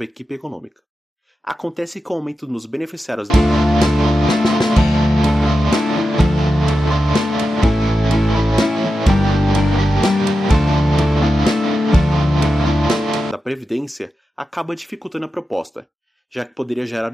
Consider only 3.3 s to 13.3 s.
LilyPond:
<<
  \new Staff \with { instrumentName = "Steel-string acoustic guitar" } { \time 3/4 \key d \minor \tempo 4 = 125 <d a d' f' a'>4 <a d' f' a'>4 <a d' f' a'>4 | <d f a d' a'>4 <a d' a'>4 <a d' e' a'>8 <a d' e' a'>8 | <d f a d' a'>4 <a d' a'>4 <a d' a'>4 | <a, e a cis' e' a'>4 <a cis' e' a'>4 <a cis' e' a'>8 <a cis' e' a'>8 |
<g d' g' bes'>4 <g d' g' bes'>4 <g d' g' bes'>4 | <d f a d' a'>4 <a d' e' a'>8 <a d' e' a'>8 <a d' a'>4 | <d f a d' a'>4 <a d' e' a'>8 <a d' e' a'>8 <a d' a'>4 | }
  \new Staff \with { instrumentName = "Overdriven electric guitar" } { \time 3/4 \key d \minor <d a d' f'>8 <a d' f'>8 <d a d' f'>8 <a d' f'>8 <d a d' f'>8 <a d' f'>8 | <d a d' f'>4. <d a d' f'>4. | <d a d' f'>4. <d a d' f'>4. | <a, e a cis' e'>4. <a, e a cis' e'>4. |
<g, d g bes d' g'>4. <g, d g bes d' g'>4. | <d a d' f'>4. <d a d' f'>4. | <d a d' f'>4. <d a d' f'>4. | }
  \new Staff \with { instrumentName = "Fingered electric bass" } { \clef bass \time 3/4 \key d \minor d,2 r4 | d,2 r4 | d,2 r4 | a,,2 r4 |
g,,2 r4 | d,2 r4 | d,2 r4 | }
  \new DrumStaff \with { instrumentName = "Drums" } \drummode { \time 3/4 <bd cymr>4 <cymr sn>4 \tuplet 3/2 { sn8 sn8 sn8 } | <cymc bd>4 cymr4 <cymr sn>4 | <bd cymr>4 cymr4 <cymr sn>8 cymr8 | <bd cymr>4 cymr4 <cymr sn>4 |
<bd cymr>4 cymr4 <cymr sn>8 cymr8 | <bd cymr>4 cymr4 <cymr sn>4 | <bd cymr>4 cymr4 <cymr sn>8 cymr8 | }
>>